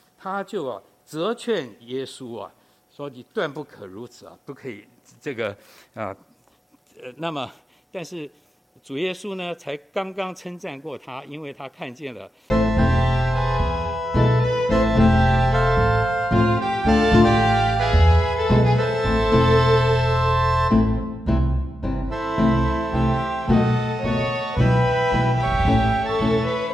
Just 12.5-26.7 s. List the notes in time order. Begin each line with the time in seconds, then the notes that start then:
12.50 A1 E3 A3 C4 E4 C5 E5 A5 C6
12.77 E1 E3 A3 C4 E4 G4 C5 E5 G5
13.33 G#4 B4 E5 G#5
13.59 E2
14.14 B1 B2 E3 G#3 B3 E4 A4 A5
14.42 B4 B5
14.69 A1 E3 A3 C4 E4 C5 E5 A5 C6
14.95 E1 E3 A3 C4 E4 G4
14.99 C5 E5 G5
15.51 A4 C5 F5 A5
15.77 A1
16.31 A1 F3 A3 C4 F4 F5
16.60 G4 G5
16.84 D2 D3 A3 D4 F4 A4 D5 F5 A5
17.12 A1 D3 A3 D4 F4
17.24 G4 D5 G5
17.79 G#4 B4 E5 G#5
17.93 E2
18.38 A4 A5
18.49 B1 B2 E3 G#3 B3 E4
18.66 G#4 G#5
18.78 A4 C5 E5 A5
19.04 A1 E3 A3 C4 E4
19.32 E1 E3 A3 C4 E4
20.70 A1 E3 A3 C4 E4
21.26 C2 C3 E3 G3 C4 E4
21.82 G1 C3 E3 G3 C4 E4
22.11 E4 A4 C5 E5
22.38 C2 C3 E3 A3 C4 E4
22.92 C2 C3 E3 A3 C4 E4 G4 C5 E5 G5
23.47 B1 B2 D#3 A3 B3 F#4 A4 D#5 A5
23.51 F#5
24.01 F#1 B2 D#3 A3 B3 F#4 C#5 C#6
24.07 F#5 A5
24.56 B1 B2 E3 G3 B3 E4 B4 B5
24.60 E5 G5
25.11 B1 B2 E3 G3 B3 E4
25.38 G4 G5
25.42 F#1 C#5 E5
25.52 G1
25.59 G#1
25.65 A1 E3 A3 C#4 E4
26.04 A4 A5
26.08 C#5 E5
26.19 E1 E3 A3 C#4 E4
26.45 B4 B5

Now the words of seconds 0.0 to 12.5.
他就啊责劝耶稣啊，说你断不可如此啊，不可以这个啊呃，那么但是。主耶稣呢，才刚刚称赞过他，因为他看见了